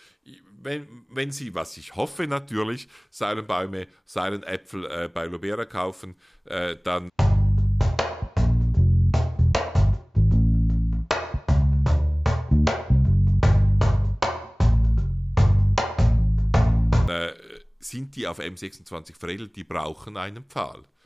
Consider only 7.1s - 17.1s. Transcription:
7.19 G1, cajon bass
7.43 cajon slap
7.58 cajon slap
7.81 cajon bass
7.99 cajon slap
8.20 muted fingered electric bass stroke, cajon slap
8.37 A#1, cajon bass
8.60 cajon slap
8.74 F1, cajon slap
9.00 cajon slap
9.14 muted fingered electric bass stroke, cajon bass
9.36 cajon slap
9.39 E1, cajon slap
9.55 muted fingered electric bass stroke, cajon slap
9.75 G1, cajon bass
9.93 cajon slap
10.15 G#1, cajon slap
10.31 A1, cajon slap
10.54 cajon slap
10.70 cajon slap
10.92 cajon slap
11.11 cajon slap
11.32 muted fingered electric bass stroke, cajon slap
11.49 C#2, cajon bass
11.72 cajon slap
11.86 D2, cajon bass
12.12 cajon slap
12.26 muted fingered electric bass stroke, cajon bass
12.48 cajon slap
12.51 D2, cajon slap
12.67 cajon slap
12.90 C2
13.05 F#1, cajon slap
13.27 cajon slap
13.43 G1, cajon bass
13.67 cajon slap
13.81 cajon bass
14.04 cajon slap
14.22 cajon slap
14.44 cajon slap
14.60 A1, cajon bass
14.83 cajon slap
14.97 F1, cajon slap
15.37 G1, cajon bass
15.59 cajon slap
15.78 cajon slap
15.98 A1, cajon bass
16.18 G#1
16.38 cajon slap
16.54 A1, cajon bass
16.78 cajon slap
16.93 cajon bass

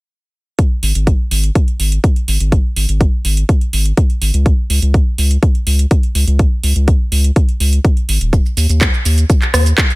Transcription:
0.59 kick, closed hi-hat
0.83 G#1, open hi-hat
0.95 G#1, closed hi-hat
1.07 kick, closed hi-hat
1.31 G#1, open hi-hat
1.44 closed hi-hat
1.55 kick, closed hi-hat
1.68 closed hi-hat
1.80 G#1, open hi-hat
1.92 closed hi-hat
2.04 kick, closed hi-hat
2.16 closed hi-hat
2.28 G#1, open hi-hat
2.40 G#1, closed hi-hat
2.52 kick, closed hi-hat
2.76 G#1, open hi-hat
2.89 G#1, closed hi-hat
3.01 kick, closed hi-hat
3.25 G#1, open hi-hat
3.37 closed hi-hat
3.49 kick, closed hi-hat
3.61 closed hi-hat
3.73 G#1, open hi-hat
3.86 closed hi-hat
3.97 kick, closed hi-hat
4.10 closed hi-hat
4.22 G#1, open hi-hat
4.34 C#2, closed hi-hat
4.46 kick, closed hi-hat
4.70 C#2, open hi-hat
4.82 C#2, closed hi-hat
4.94 kick, closed hi-hat
5.18 C#2, open hi-hat
5.31 closed hi-hat
5.43 kick, closed hi-hat
5.55 closed hi-hat
5.67 C#2, open hi-hat
5.79 closed hi-hat
5.91 kick, closed hi-hat
6.03 closed hi-hat
6.15 C#2, open hi-hat
6.27 C#2, closed hi-hat
6.39 kick, closed hi-hat
6.63 C#2, open hi-hat
6.76 C#2, closed hi-hat
6.88 kick, closed hi-hat
7.12 C#2, open hi-hat
7.24 closed hi-hat
7.36 kick, closed hi-hat
7.49 closed hi-hat
7.60 C#2, open hi-hat
7.73 closed hi-hat
7.85 kick, closed hi-hat
7.97 closed hi-hat
8.09 G#1, open hi-hat
8.21 D#1, closed hi-hat
8.33 kick, closed hi-hat, shaker
8.46 shaker
8.57 D#2, open hi-hat, shaker
8.69 D#2, closed hi-hat, shaker
8.81 kick, clap, closed hi-hat, shaker
8.94 shaker
9.05 D#2, open hi-hat, shaker
9.18 closed hi-hat, shaker
9.30 kick, closed hi-hat, shaker
9.42 clap, closed hi-hat, shaker
9.54 D#2, cross-stick, open hi-hat, shaker
9.66 closed hi-hat, shaker
9.78 kick, clap, closed hi-hat, shaker
9.90 closed hi-hat, shaker

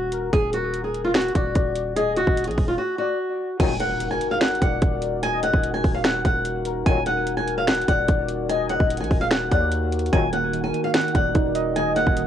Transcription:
Already playing: D#1 F#4
0.12 A#4, closed hi-hat
0.33 D#1 G#4, kick, closed hi-hat
0.53 F#4 A#4, closed hi-hat
0.74 closed hi-hat
0.84 G#4
0.94 closed hi-hat
1.05 F4
1.14 F#4, finger snap, snare, closed hi-hat
1.22 closed hi-hat
1.28 closed hi-hat
1.35 D#1 F#4 D5, kick, closed hi-hat
1.55 D#1, kick, closed hi-hat
1.75 closed hi-hat
1.96 G#4 D#5, closed hi-hat
2.16 F#4, closed hi-hat
2.27 D#1, kick
2.37 closed hi-hat
2.44 A#1 G#4, closed hi-hat
2.51 closed hi-hat
2.58 D#1, kick, open hi-hat
2.68 F4
2.78 F#4
2.98 F#4 D5
3.60 D#1 A#2 D#3 F#3 D#4 F#4 A#4 G#5, kick, closed hi-hat, crash, impact
3.80 A#4 F#5, closed hi-hat
4.00 closed hi-hat
4.11 G#5
4.21 closed hi-hat
4.31 F5
4.41 F#5, finger snap, snare, closed hi-hat
4.48 closed hi-hat
4.55 closed hi-hat
4.62 D#1 D5 F#5, kick, closed hi-hat
4.82 D#1, kick, closed hi-hat
5.02 closed hi-hat
5.23 D#5 G#5, closed hi-hat
5.43 F#5, closed hi-hat
5.54 D#1, kick
5.64 closed hi-hat
5.74 G#5
5.84 D#1, kick, open hi-hat
5.94 F5
6.04 F#5, finger snap, snare, closed hi-hat
6.25 D#1 F#5, kick, closed hi-hat
6.45 closed hi-hat
6.65 A#4, closed hi-hat
6.86 D#1 A#2 D#3 F#3 F#4 G#5, kick, closed hi-hat
7.06 A#4 F#5, closed hi-hat
7.27 closed hi-hat
7.37 G#5
7.48 closed hi-hat
7.58 F5
7.67 F#5, finger snap, snare, closed hi-hat
7.75 closed hi-hat
7.81 closed hi-hat
7.88 D#1 D5 F#5, kick, closed hi-hat
8.08 D#1, kick, closed hi-hat
8.29 closed hi-hat
8.49 D#5 G#5, closed hi-hat
8.69 F#5, closed hi-hat
8.80 D#1, kick
8.90 closed hi-hat
8.97 A#1 G#5, closed hi-hat
9.04 closed hi-hat
9.11 D#1, kick, open hi-hat
9.21 F5
9.31 F#5, finger snap, snare, closed hi-hat
9.51 D#2 D5 F#5, kick, closed hi-hat
9.72 closed hi-hat
9.92 closed hi-hat
9.99 closed hi-hat
10.06 closed hi-hat
10.13 D#1 A#2 D#3 F#3 D#4 G#5, kick, closed hi-hat
10.33 A#3 A#4 F#5, closed hi-hat
10.53 D#3, closed hi-hat
10.64 G#5
10.73 D#3, closed hi-hat
10.84 F5
10.94 D#3 F#5, finger snap, snare, closed hi-hat
11.01 closed hi-hat
11.08 closed hi-hat
11.15 D#1 D5 F#5, kick, closed hi-hat
11.35 D#1 D#4, kick, closed hi-hat
11.55 D#5, closed hi-hat
11.76 D#3 D#5 G#5, closed hi-hat
11.96 A#3 F#5, closed hi-hat
12.07 D#1, kick
12.17 D#3, closed hi-hat

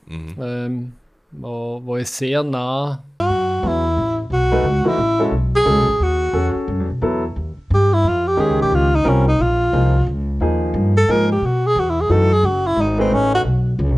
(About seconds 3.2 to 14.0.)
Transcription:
3.20 F#4
3.29 F#2
3.63 E2 F#3 B3 E4 G#4
3.67 E4
3.97 A1
4.30 B1 F#4
4.52 A3 D#4 G#4 B4
4.63 C#2
4.84 E3 A3 D#4 E4 F#4, muted upright bass stroke
4.98 A1
5.20 G#3 C#4 F#4 A4
5.32 B1
5.56 G#4
5.66 C#2 G#3 C#4 F#4 A4
5.77 B1
5.89 A1
6.00 D#2 F#4
6.33 E2 C#4 F#4 G#4 A4
6.55 muted upright bass stroke
6.68 F#2
6.79 E2
6.90 B1
7.01 E2 F#3 B3 E4 A4
7.36 D#2
7.57 muted upright bass stroke
7.70 G2 G4
7.93 E4
8.04 F2
8.08 F4
8.27 G4
8.37 D#2 D#3 G#3 C#4 G4 G#4
8.49 C#2
8.61 A#1 G4
8.72 C#2 F4
8.96 D#4
9.04 C2 G3 C4 F4 A#4
9.09 C#4
9.28 D#4
9.39 A#1 F4
9.73 C2 F3 A#3 D#4 G#4
10.06 C#2
10.40 D#2 F3 A#3 D#4 G#4
10.74 G2
10.97 A4
11.08 G#2 F3 A#3 D#4 G#4 A#4
11.32 G4
11.42 B2 F#4
11.66 G#4
11.76 E2 F#4
11.90 E4
12.01 G#4
12.09 F#2 E3 A3 D#4 F#4 A4
12.33 G#4
12.43 F#1 F#4
12.67 E4
12.76 G#1
12.81 D#4
12.99 A3 C4 D#4 G#4 B4
13.10 A1 C#4
13.35 F#4
13.45 B1
13.79 C#2
13.90 B1

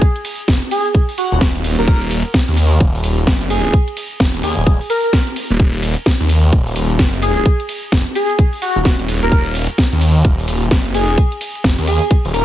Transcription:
0.01 kick, closed hi-hat, ride, shaker
0.16 closed hi-hat
0.25 open hi-hat, ride, shaker
0.39 closed hi-hat, shaker
0.48 F1, kick, snare, closed hi-hat, ride, shaker
0.62 closed hi-hat
0.71 G#4, open hi-hat, ride, shaker
0.86 closed hi-hat, shaker
0.95 kick, closed hi-hat, ride, shaker
1.09 open hi-hat
1.18 F#4, open hi-hat, ride, shaker
1.32 D#1, closed hi-hat, shaker
1.41 kick, snare, closed hi-hat, ride, shaker
1.55 D#1, closed hi-hat
1.64 open hi-hat, ride, shaker
1.79 D#1 A#4, closed hi-hat, shaker
1.88 D#1 A#4, kick, closed hi-hat, ride, shaker
2.02 closed hi-hat
2.11 open hi-hat, ride, shaker
2.25 closed hi-hat, shaker
2.34 kick, snare, closed hi-hat, ride, shaker
2.48 D#2, closed hi-hat
2.57 open hi-hat, ride, shaker
2.71 closed hi-hat, shaker
2.80 D#1, kick, closed hi-hat, ride, shaker
2.95 open hi-hat
3.04 D#1, open hi-hat, ride, shaker
3.18 closed hi-hat, shaker
3.27 F#1, kick, snare, closed hi-hat, ride, shaker
3.41 closed hi-hat
3.50 G#4, open hi-hat, ride, shaker
3.64 G#4, closed hi-hat, shaker
3.73 kick, closed hi-hat, ride, shaker
3.88 closed hi-hat
3.97 open hi-hat, ride, shaker
4.11 closed hi-hat, shaker
4.20 F1, kick, snare, closed hi-hat, ride, shaker
4.34 D#1, closed hi-hat
4.43 D#2 G#4, open hi-hat, ride, shaker
4.57 D#1, closed hi-hat, shaker
4.67 kick, closed hi-hat, ride, shaker
4.81 open hi-hat
4.90 A#4, open hi-hat, ride, shaker
5.04 A#4, closed hi-hat, shaker
5.13 kick, snare, closed hi-hat, ride, shaker
5.27 closed hi-hat
5.36 open hi-hat, ride, shaker
5.50 D#1, closed hi-hat, shaker
5.60 D#1, kick, closed hi-hat, ride, shaker
5.74 closed hi-hat
5.83 open hi-hat, ride, shaker
5.97 closed hi-hat, shaker
6.06 kick, snare, closed hi-hat, ride, shaker
6.20 D#2, closed hi-hat
6.29 open hi-hat, ride, shaker
6.43 closed hi-hat, shaker
6.53 D#1, kick, closed hi-hat, ride, shaker
6.67 open hi-hat
6.76 D#1, open hi-hat, ride, shaker
6.90 closed hi-hat, shaker
6.99 F#1, kick, snare, closed hi-hat, ride, shaker
7.13 closed hi-hat
7.22 G#4, open hi-hat, ride, shaker
7.37 G#4, closed hi-hat, shaker
7.46 kick, closed hi-hat, ride, shaker
7.60 closed hi-hat
7.69 open hi-hat, ride, shaker
7.83 closed hi-hat, shaker
7.92 F1, kick, snare, closed hi-hat, ride, shaker
8.06 closed hi-hat
8.15 G#4, open hi-hat, ride, shaker
8.30 closed hi-hat, shaker
8.39 kick, closed hi-hat, ride, shaker
8.53 open hi-hat
8.62 F#4, open hi-hat, ride, shaker
8.76 D#1, closed hi-hat, shaker
8.85 kick, snare, closed hi-hat, ride, shaker
8.99 D#1, closed hi-hat
9.08 open hi-hat, ride, shaker
9.23 D#1 A#4, closed hi-hat, shaker
9.32 D#1 A#4, kick, closed hi-hat, ride, shaker
9.46 closed hi-hat
9.55 open hi-hat, ride, shaker
9.69 closed hi-hat, shaker
9.78 kick, snare, closed hi-hat, ride, shaker
9.92 D#2, closed hi-hat
10.01 open hi-hat, ride, shaker
10.16 closed hi-hat, shaker
10.25 D#1, kick, closed hi-hat, ride, shaker
10.39 open hi-hat
10.48 D#1, open hi-hat, ride, shaker
10.62 closed hi-hat, shaker
10.71 F#1, kick, snare, closed hi-hat, ride, shaker
10.85 closed hi-hat
10.94 G#4, open hi-hat, ride, shaker
11.09 G#4, closed hi-hat, shaker
11.18 kick, closed hi-hat, ride, shaker
11.32 closed hi-hat
11.41 open hi-hat, ride, shaker
11.55 closed hi-hat, shaker
11.64 F1, kick, snare, closed hi-hat, ride, shaker
11.78 D#2, closed hi-hat
11.87 G#4, open hi-hat, ride, shaker
12.02 closed hi-hat, shaker
12.11 kick, closed hi-hat, ride, shaker
12.25 D#1, open hi-hat
12.34 A#4, open hi-hat, ride, shaker

